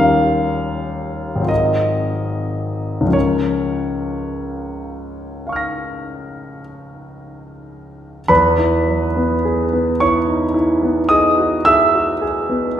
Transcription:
grand piano
Already playing: D#2 G3 C#4 F4 A#4 F5
1.35 G#1 F#3
1.42 C4 F4
1.48 A#4 D#5
3.01 C#2 F3
3.07 C#4 F4
3.13 A#4 C#5
5.47 F5 C#6
5.52 F6 A#6
8.28 E2 B4 B5
8.58 E4
8.87 F#3
9.17 B3
9.45 G#4
9.73 B3
10.00 E4 C#5 C#6
10.28 D#4
10.54 E4
10.82 B3
11.09 G#4 D#5 D#6
11.38 F#4
11.65 G#4 E5 E6
11.94 F#4
12.22 G#4
12.49 B3

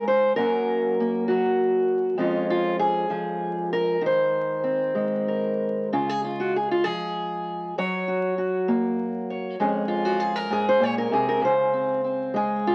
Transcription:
steel-string acoustic guitar
Already playing: C#3 G#3 C#4
0.08 C5
0.36 F#2 F#3 A#3 C#4 A#4
1.00 A#3
1.28 F#3 F#4
2.18 F2 F3 G#3 C#4 F4
2.50 F4
2.79 G#4
3.10 F3
3.73 A#4
4.01 D#3
4.06 C5
4.64 C4
4.95 G#3
5.28 A#4
5.93 C#3 F4
6.09 G#4
6.25 F4
6.40 F#4
6.56 G#4
6.71 F4
6.84 F3 G#4
7.78 F#3 C#5
8.08 F#4
8.38 F#4
8.68 A#3
9.30 C#5
9.60 F2 G#3 C#4 G#4
9.88 F4
10.05 F#4
10.20 G#4
10.36 A#4
10.50 G#2 G#4
10.69 C5
10.79 A#2 C#5
10.98 A#4
11.11 C3 G#4
11.29 A#4
11.41 C#3 C5
11.73 C4
12.04 C4
12.34 G#3 G#4
12.67 F4

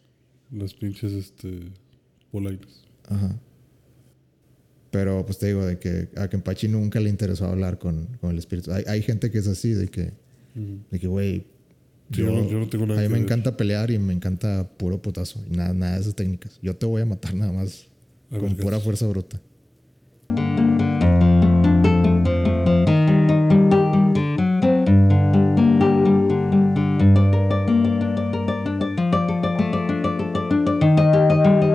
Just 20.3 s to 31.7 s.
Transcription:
nylon-string guitar
Already playing: G2 A#3 D4
20.37 D3
20.57 A#3
20.79 D3
21.01 F2
21.21 F3
21.42 A3
21.64 D4
21.84 A4
22.04 A3
22.25 F3
22.45 A3
22.66 F3
22.87 D#3
23.07 G3
23.29 D#4
23.50 G3
23.71 G4
23.93 G3
24.15 D3
24.38 F#3
24.62 F#3 C4
24.86 G2
25.10 D3
25.33 G3
25.57 A#3
25.81 G4
26.05 G3
26.30 D3
26.52 G3
26.76 D3
27.00 G2
27.16 D5
27.33 A#4
27.51 D5
27.68 A#3
27.85 D5
28.01 D4
28.17 D5
28.33 A#4
28.48 D5
28.66 D4
28.81 D5
28.97 F3
29.12 D5
29.28 A4
29.43 D5
29.59 A3
29.73 D5
29.89 D4
30.04 D5
30.19 A4
30.35 D5
30.51 D4
30.66 D5
30.81 D#3
30.97 D#5
31.13 G4
31.30 D#5
31.44 G3
31.61 D#5

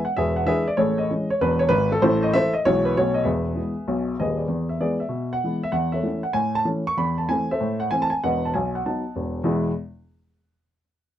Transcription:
upright piano
0.05 F#5
0.17 E1 E2 G#4 B4 E5
0.36 F#5
0.46 E3 G#3 D4 G#4 B4 E5
0.68 D5
0.77 A1 A2 G#4 A4 C#5
0.98 D#5
1.11 E3 G#3 C#4
1.30 C#5
1.41 E1 E2 B4
1.59 C#5
1.69 G#1 G#2 B4
1.92 A4
2.02 A1 A2 E4 A4 C5
2.23 D#5
2.33 E3 A3 E4 A4 C5 E5
2.53 D#5
2.65 B1 B2 E3 G#3 E4 C#5
2.85 B4
2.97 B1 B2 F#3 A3 B3 C#5
3.14 D#5
3.23 E1 E2 G#4 B4 E5
3.56 E3 G#3 B3
3.88 B1 B2
4.19 D#1 D#2 G#4 B4 D#5
4.37 G#4 B4 D5
4.48 E2
4.69 E5
4.80 E3 G#3 B3 G#4 B4 D5
5.00 E5
5.09 B2
5.33 F#5
5.44 E3 G#3 B3
5.63 E5
5.72 E2 F#5
5.92 A4 C#5 E5
6.03 E3 A3 C#4
6.23 F#5
6.33 A2 G#5
6.55 A5
6.65 E3 A3 C#4
6.87 C#6
6.97 E2 B5
7.18 A5
7.29 E3 A3 C4 G#5
7.51 A4 C5 E5
7.60 A2
7.80 F#5
7.91 E3 A3 C4 G#5
8.02 A5
8.10 G#5
8.24 E1 E2 B4 D#5 F#5
8.45 A5
8.54 B1 G#5
8.75 F#5
8.86 F#3 B3 D#4 D#5 F#5 A5
9.16 E1 E2
9.44 E2 B2 G#3 B3 E4 G#4 E5

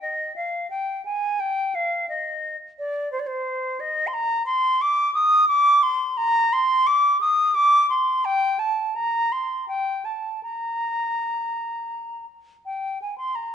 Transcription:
flute
0.02 D#5
0.36 F5
0.70 G5
1.05 G#5
1.40 G5
1.75 F5
2.09 D#5
2.79 D5
3.12 C5
3.19 D5
3.27 C5
3.80 D#5
4.07 C6
4.13 A#5
4.46 C6
4.81 D6
5.14 D#6
5.48 D6
5.83 C6
6.17 A#5
6.53 C6
6.87 D6
7.21 D#6
7.55 D6
7.90 C6
8.25 G5
8.59 A5
8.95 A#5
9.32 C6
9.68 G5
10.05 A5
10.43 A#5
12.65 G5
13.02 G#5
13.18 C6
13.35 A#5

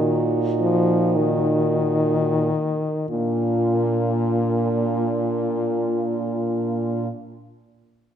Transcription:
french horn
Already playing: A#2 D#3 D#4 F#4
0.61 F3
1.16 D#3
3.09 A#2 D4 F4

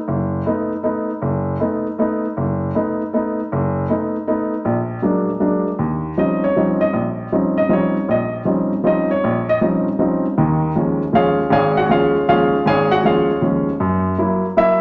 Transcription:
upright piano
0.08 F#1
0.46 A3 B3 D#4
0.83 A3 B3 D#4
1.22 F#1
1.60 A3 B3 D#4
1.98 A3 B3 D#4
2.37 F#1
2.75 A3 B3 D#4
3.13 A3 B3 D#4
3.52 F#1
3.89 A3 B3 D#4
4.27 A3 B3 D#4
4.65 A#1
5.02 F#3 G#3 A#3 D4
5.40 F#3 G#3 A#3 D4
5.79 D#2
6.17 F3 G3 C4 C#4 D#4 D#5
6.44 C#5
6.56 F3 G3 C4 C#4 D#4
6.81 D#5
6.93 A#1
7.32 F3 G3 C4 C#4 D#4
7.58 D#5
7.69 F3 G3 C4 C#4 D#4 C#5
8.09 A#1 D#5
8.45 F3 G3 C4 C#4 D#4
8.84 F3 G3 C4 C#4 D#4 D#5
9.11 C#5
9.24 A#1
9.49 D#5
9.61 F3 G3 C4 C#4 D#4
9.99 F3 G3 C4 C#4 D#4
10.38 D#2 D#3
10.76 D#2 F3 G#3 C#4
11.13 D#2 F3 G#3 C#4 F4 G#4 C#5 F5
11.50 G#1 G#2 G#4 C#5 F5 G#5
11.77 F#4 F#5
11.89 D#2 F3 G#3 C#4 F4 G#4 C#5 F5
12.28 D#2 F3 G#3 C#4 F4 G#4 C#5 F5
12.66 G#1 G#2 G#4 C#5 F5 G#5
12.92 F#4 F#5
13.03 D#2 F3 G#3 C#4 F4 G#4 C#5 F5
13.41 D#2 F3 G#3 C#4
13.80 F#2
14.18 F#3 A#3 E4
14.57 F#3 A#3 E4 E5

